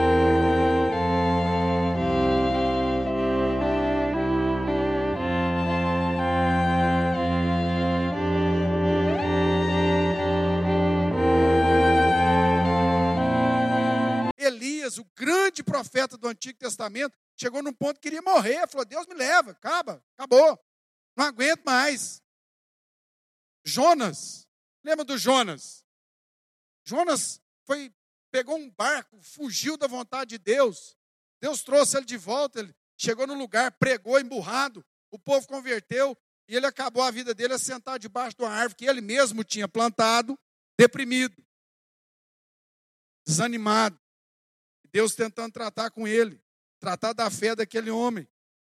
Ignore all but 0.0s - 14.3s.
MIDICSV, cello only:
0, 0, Header, 1, 2, 480
1, 0, Start_track
1, 0, Key_signature, -1, "major"
1, 0, Tempo, 1025641
1, 924, Time_signature, 3, 2, 24, 8
1, 924, Tempo, 1081081
1, 1884, Tempo, 1039861
1, 2364, Tempo, 991736
1, 3804, Tempo, 1047120
1, 4284, Tempo, 980392
1, 5724, Tempo, 1032702
1, 6204, Tempo, 1083032
1, 6709, End_track
2, 0, Start_track
2, 0, Title_t, "Cello"
2, 0, Program_c, 0, 42
2, 0, Note_on_c, 0, 40, 52
2, 381, Note_off_c, 0, 40, 0
2, 436, Note_on_c, 0, 41, 44
2, 866, Note_off_c, 0, 41, 0
2, 924, Note_on_c, 0, 36, 46
2, 1348, Note_off_c, 0, 36, 0
2, 1407, Note_on_c, 0, 36, 40
2, 1830, Note_off_c, 0, 36, 0
2, 1887, Note_on_c, 0, 36, 40
2, 2311, Note_off_c, 0, 36, 0
2, 2366, Note_on_c, 0, 41, 43
2, 2796, Note_off_c, 0, 41, 0
2, 2856, Note_on_c, 0, 41, 44
2, 3275, Note_off_c, 0, 41, 0
2, 3331, Note_on_c, 0, 41, 42
2, 3748, Note_off_c, 0, 41, 0
2, 3806, Note_on_c, 0, 41, 51
2, 4230, Note_off_c, 0, 41, 0
2, 4285, Note_on_c, 0, 41, 47
2, 4701, Note_off_c, 0, 41, 0
2, 4754, Note_on_c, 0, 41, 49
2, 5177, Note_off_c, 0, 41, 0
2, 5234, Note_on_c, 0, 40, 60
2, 5665, Note_off_c, 0, 40, 0
2, 5724, Note_on_c, 0, 41, 53
2, 6145, Note_off_c, 0, 41, 0
2, 6204, Note_on_c, 0, 46, 50
2, 6626, Note_off_c, 0, 46, 0
2, 6686, Note_on_c, 0, 45, 49
2, 6709, Note_off_c, 0, 45, 0
2, 6709, End_track
0, 0, End_of_file